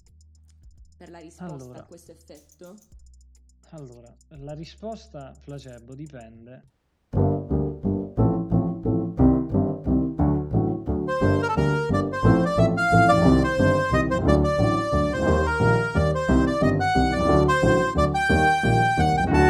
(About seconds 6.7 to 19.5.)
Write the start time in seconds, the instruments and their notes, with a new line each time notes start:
7.14 double bass G1, upright piano G1 G2 D3 G3 A#3 G4
7.50 double bass D2, upright piano D2 D3 G3 A#3 G4
7.84 double bass G1, upright piano G1 G2 D3 G3 A#3 G4
8.18 double bass A1, upright piano A1 A2 F3 A3 C4 A4
8.51 double bass A1, upright piano A1 A2 F3 A3 C4 A4
8.84 double bass A1, upright piano A1 A2 F3 A3 C4 A4
9.18 double bass C2, upright piano C2 C3 D#3 G3 C4 G4
9.51 double bass G1, upright piano G1 G2 D#3 G3 C4 G4
9.85 double bass C2, upright piano C2 C3 D#3 G3 C4 G4
10.19 double bass D2, upright piano D2 D3 F#3 A3 F#4
10.52 double bass A1, upright piano A1 A2 D3 F#3 A3 F#4
10.87 double bass D2, upright piano D2 D3 F#3 A3 F#4
11.08 bandoneon C5
11.21 double bass G1, upright piano G1 G2 D3 G3 A#3 G4
11.42 bandoneon A#4
11.49 bandoneon A4
11.56 double bass D2, upright piano D2 D3 G3 A#3 G4, bandoneon A#4
11.90 double bass G1, upright piano G1 G2 D3 G3 A#3 G4, bandoneon D5
12.12 bandoneon C5
12.23 double bass A1, upright piano A1 A2 F3 A3 C4 A4
12.45 bandoneon D5
12.57 double bass A1, upright piano A1 A2 F3 A3 C4 A4, bandoneon E5
12.77 bandoneon F5
12.90 double bass A1, upright piano A1 A2 F3 A3 C4 A4
13.06 double bass A#1, bandoneon D5
13.12 upright piano A1
13.17 upright piano A#1
13.21 upright piano B1 C2 C3 D#3 G3 G4, double bass C2
13.25 upright piano C4
13.44 bandoneon C5
13.57 double bass G1, upright piano G1 G2 D#3 G3 C4 G4
13.90 double bass C2, upright piano C2 C3 D#3 G3 C4 G4, bandoneon D#5
14.06 double bass C2
14.11 upright piano B1, bandoneon C5
14.18 upright piano C2 C#2
14.23 double bass D2, upright piano D2 D3 F#3 A3 F#4
14.28 bandoneon D5
14.44 bandoneon D5
14.57 double bass A1, upright piano A1 A2 D3 F#3 A3 F#4
14.92 double bass D2, upright piano D2 D3 F#3 A3 F#4
15.10 double bass C#2, bandoneon C5
15.14 upright piano C2 C#2
15.22 upright piano D2 D#3
15.26 upright piano D#2 G3 A#3 G4, double bass D#2
15.46 bandoneon A#4
15.59 upright piano A#1 A#2 D#3 G3 A#3 G4, double bass A#1
15.94 double bass D#2, upright piano D#2 D#3 G3 A#3 G4, bandoneon D5
16.15 bandoneon C5
16.29 upright piano C2 C3 D#3 G3 C4 G4, double bass C2
16.47 bandoneon D5
16.61 upright piano G1 G2 D#3 G3 C4 G4, double bass G1, bandoneon D#5
16.80 bandoneon F#5
16.94 upright piano C2 C3 D#3 G3 C4 G4, double bass C2
17.12 double bass C2, bandoneon D5
17.16 upright piano B1 C2
17.25 upright piano C#2 D2 D3 F#3 A3, double bass D2
17.29 upright piano F#4
17.48 bandoneon C5
17.62 double bass A1, upright piano A1 A2 D3 F#3 A3 F#4
17.95 upright piano D2 D3 F#3 A3 F#4, double bass D2, bandoneon D5
18.15 bandoneon G5
18.29 upright piano D#2 D#3 G3 A#3 G4, double bass D#2
18.63 upright piano A#1 A#2 D#3 G3 A#3 G4, double bass A#1
18.97 upright piano D#2 D#3 G3 A#3 G4, double bass D#2, bandoneon F#5
19.14 double bass C2, bandoneon G5
19.19 upright piano B1
19.23 upright piano C2 C#2
19.31 double bass D2, upright piano D2 D3 F#3 A3 F#4, cello F#4, bandoneon A5